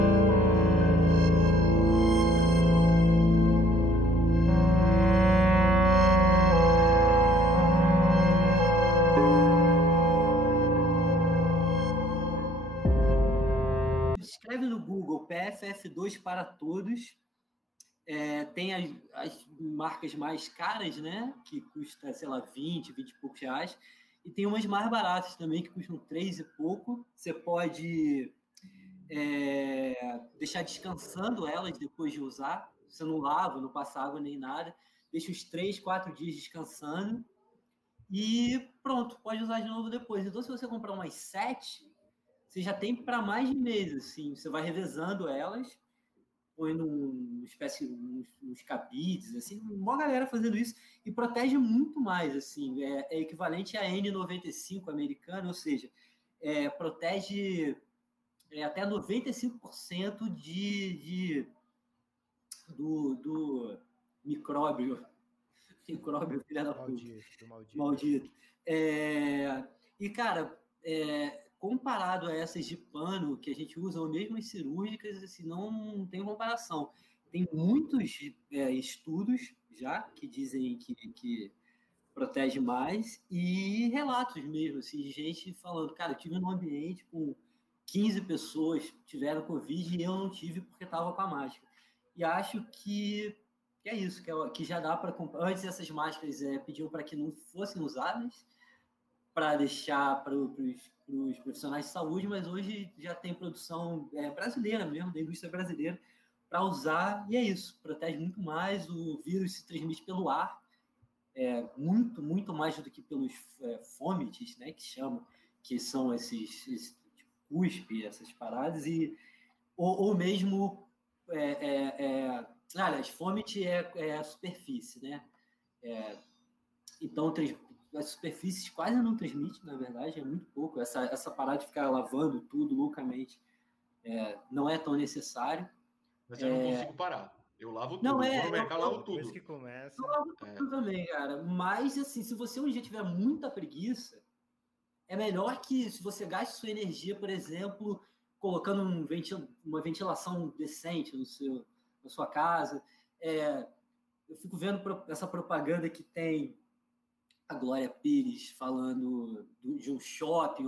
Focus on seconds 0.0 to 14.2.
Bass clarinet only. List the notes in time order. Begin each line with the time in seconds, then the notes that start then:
Already playing: G3
0.30 F#3
1.36 E3
4.47 F#3
6.53 E3
7.56 F#3
7.64 E3
7.69 F#3
8.60 E3
12.84 C3